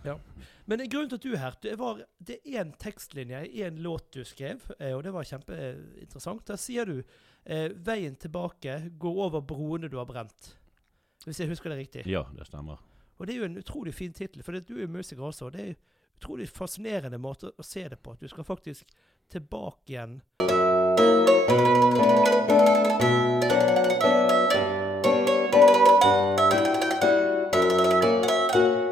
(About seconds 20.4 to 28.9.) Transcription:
20.48 nylon-string guitar F#2, mandolin E5
20.97 nylon-string guitar F#3 A#3 E4, mandolin E5
21.27 mandolin C#5
21.48 nylon-string guitar B2, mandolin B4
21.58 mandolin B4
21.65 mandolin B4
21.75 mandolin B4
21.82 mandolin B4
21.91 mandolin B4
21.95 nylon-string guitar A3 D4, mandolin B4
21.99 nylon-string guitar B3, mandolin B4
22.09 mandolin B4
22.17 mandolin B4
22.25 mandolin B4
22.32 mandolin B4
22.48 nylon-string guitar A3 B3 D4, mandolin A4
22.59 mandolin A4
22.66 mandolin A4
22.75 mandolin A4
22.85 mandolin A4
22.90 mandolin A4
23.00 nylon-string guitar B2, mandolin E5
23.42 mandolin D5
23.50 nylon-string guitar F#3 B3 D4, mandolin F#5
23.60 mandolin F#5
23.68 mandolin F#5
23.76 mandolin F#5
23.84 mandolin F#5
23.90 mandolin F#5
24.01 nylon-string guitar F#3 B3 D4, mandolin E5
24.29 mandolin E5
24.50 nylon-string guitar G2, mandolin D5
25.04 nylon-string guitar G3 B3 D4, mandolin C#5
25.27 mandolin C#5
25.53 nylon-string guitar G3 B3 D4, mandolin B4
25.62 mandolin B4
25.68 mandolin B4
25.74 mandolin B4
25.85 mandolin B4
26.01 nylon-string guitar G2, mandolin F#5
26.38 mandolin E5
26.51 nylon-string guitar G3 E4 F#4, mandolin G5
26.58 mandolin G5
26.65 mandolin G5
26.74 mandolin G5
26.82 mandolin G5
26.91 mandolin G5
27.02 nylon-string guitar G3 E4 F#4, mandolin F#5
27.53 nylon-string guitar F#2, mandolin E5
27.62 mandolin E5
27.70 mandolin E5
27.78 mandolin E5
27.84 mandolin E5
27.91 mandolin E5
28.02 nylon-string guitar A#3 C#4 F#4, mandolin D5
28.23 mandolin F#5
28.28 mandolin E5
28.49 mandolin F#5 G5
28.54 nylon-string guitar A#3 C#4 F#4

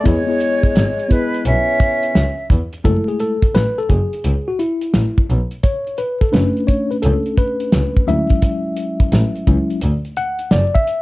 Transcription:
0.04 double bass E2, tenor saxophone G#3, tine electric piano B3 E4 G#4 C#5, flute C#5, kick, closed hi-hat
0.27 tine electric piano B3 E4 G#4 C#5
0.40 closed hi-hat
0.63 kick, closed hi-hat
0.76 double bass G#1, snare, closed hi-hat
0.99 closed hi-hat
1.08 tenor saxophone G#3, tine electric piano B3 E4 G#4 B4, flute B4, kick, closed hi-hat
1.34 closed hi-hat
1.45 double bass B1, tenor saxophone C#4, flute E5, closed hi-hat
1.80 kick, closed hi-hat
2.03 closed hi-hat
2.15 double bass C#2, snare, closed hi-hat
2.50 double bass E2, kick, closed hi-hat
2.73 closed hi-hat
2.84 double bass F#1, tine electric piano G#3 A3 E4 A4, kick, closed hi-hat
3.08 tine electric piano G#4, closed hi-hat
3.20 tine electric piano A4, closed hi-hat
3.42 kick, closed hi-hat
3.55 double bass A1, tine electric piano B4, snare, closed hi-hat
3.78 tine electric piano A4, closed hi-hat
3.90 double bass F#1, tine electric piano G#4, kick, closed hi-hat
4.13 closed hi-hat
4.24 double bass C#2, closed hi-hat
4.48 tine electric piano F#4
4.59 tine electric piano E4, closed hi-hat
4.81 closed hi-hat
4.94 double bass A1, snare, closed hi-hat
5.18 kick
5.30 double bass B1, closed hi-hat
5.51 closed hi-hat
5.63 tine electric piano C#5, kick, closed hi-hat
5.87 closed hi-hat
5.98 tine electric piano B4, closed hi-hat
6.21 tine electric piano A4, kick, closed hi-hat
6.32 double bass F#1, tine electric piano A3 C#4 D4 B4, snare, closed hi-hat
6.57 closed hi-hat
6.67 tine electric piano C#5, kick, closed hi-hat
6.91 tine electric piano B4, closed hi-hat
7.02 double bass C#2, tine electric piano A4, closed hi-hat
7.26 closed hi-hat
7.38 tine electric piano B4, kick, closed hi-hat
7.60 closed hi-hat
7.72 double bass C#2, snare, closed hi-hat
7.97 kick
8.07 double bass D2, tine electric piano F#3 G#3 C#4 E4 E5, closed hi-hat
8.29 kick, closed hi-hat
8.42 kick, closed hi-hat
8.77 closed hi-hat
9.00 kick, closed hi-hat
9.12 double bass A1, snare, closed hi-hat
9.35 closed hi-hat
9.47 double bass C#2, tine electric piano F#3 G#3 C#4 E4, kick, closed hi-hat
9.70 closed hi-hat
9.81 double bass D2, closed hi-hat
10.05 closed hi-hat
10.17 tine electric piano F#5, closed hi-hat
10.39 closed hi-hat
10.51 double bass F#1, tine electric piano D5, snare, closed hi-hat
10.75 tine electric piano E5, kick, closed hi-hat
10.87 closed hi-hat

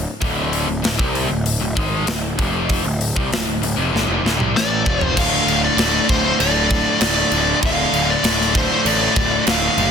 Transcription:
0.21 picked electric bass D1, distorted electric guitar D2 A2 D3, kick, open hi-hat
0.53 open hi-hat
0.67 picked electric bass D1, distorted electric guitar D2 A2
0.82 picked electric bass D1, distorted electric guitar D2 A2, snare, open hi-hat
0.97 picked electric bass C2, distorted electric guitar C3 G3 C4, kick
1.15 open hi-hat
1.29 picked electric bass D1, distorted electric guitar D2 A2
1.46 open hi-hat
1.60 picked electric bass D1, distorted electric guitar D2 A2
1.75 picked electric bass G#1, distorted electric guitar G#2 D#3 G#3, kick, open hi-hat
2.07 picked electric bass D1, distorted electric guitar D2 A2, snare, open hi-hat
2.38 picked electric bass F1, distorted electric guitar F2 C3 F3, kick, open hi-hat
2.69 kick, open hi-hat
2.84 picked electric bass D1, distorted electric guitar D2 A2
3.01 open hi-hat
3.16 picked electric bass C2, distorted electric guitar C3 G3, kick
3.31 picked electric bass D1, distorted electric guitar D2 A2, snare, open hi-hat
3.46 picked electric bass D1, distorted electric guitar D2 A2
3.62 picked electric bass D1, distorted electric guitar D2 A2, open hi-hat
3.76 picked electric bass F1, distorted electric guitar F2 C3
3.92 picked electric bass G1, distorted electric guitar G2 D3, snare
4.07 picked electric bass F1, distorted electric guitar F2 C3
4.23 picked electric bass D1, distorted electric guitar D2 A2, snare
4.38 picked electric bass C2, distorted electric guitar C3 G3, mid tom
4.54 picked electric bass A1, distorted electric guitar A2 E3 A3, lead electric guitar D5, snare
4.85 picked electric bass F1, distorted electric guitar F2 C3 F3, kick
5.01 lead electric guitar C5, floor tom
5.14 picked electric bass D1, distorted electric guitar D2 A2 D3, kick, crash
5.19 distorted electric guitar A3 F4, lead electric guitar F5
5.47 picked electric bass D1, crash
5.64 lead electric guitar D5
5.77 picked electric bass D1, distorted electric guitar D2 A2 D3, snare, crash
6.08 picked electric bass D1, distorted electric guitar D2 A2 D3, lead electric guitar C5, kick, crash
6.39 picked electric bass D1, distorted electric guitar D2 A2 D3 A3 F4, lead electric guitar D5, crash
6.70 kick, crash
7.01 picked electric bass D1, distorted electric guitar D2 A2 D3, lead electric guitar D5, snare, crash
7.32 picked electric bass D1, distorted electric guitar D2 A2 D3, crash
7.61 picked electric bass D1, distorted electric guitar D2 A2 D3 A3 F4, kick, crash
7.66 lead electric guitar F5
7.93 picked electric bass D1, crash
8.10 lead electric guitar D5
8.23 picked electric bass D1, distorted electric guitar D2 A2 D3, snare, crash
8.41 snare
8.54 distorted electric guitar D2 A2 D3, lead electric guitar C5, kick, crash
8.85 picked electric bass A1, distorted electric guitar D2 A2 D3 A3 F4, lead electric guitar D5, crash
9.16 picked electric bass D1, kick, crash
9.46 picked electric bass D1, distorted electric guitar D2 A2 D3, snare, crash
9.50 lead electric guitar F5
9.76 picked electric bass F#1, distorted electric guitar D2 A2 D3, crash

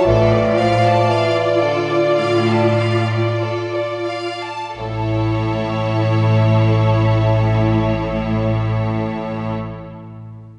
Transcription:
0.07 double bass section A1, cello section A2, bassoon E3, viola section F4, violin section A4 D5
0.33 violin section D5
0.56 bassoon F3, violin section F5
0.85 violin section A5
1.08 bassoon E3, violin section F5
1.36 violin section D5
1.62 bassoon D3, violin section A4
1.90 violin section D5
2.18 cello section A2, violin section F5
2.47 violin section A5
2.76 violin section F5
3.07 violin section D5
3.39 violin section A4
3.73 violin section D5
4.09 violin section F5
4.44 violin section A5
4.77 double bass section A1, bassoon A2, cello section A2, viola section E4, violin section A4 C#5

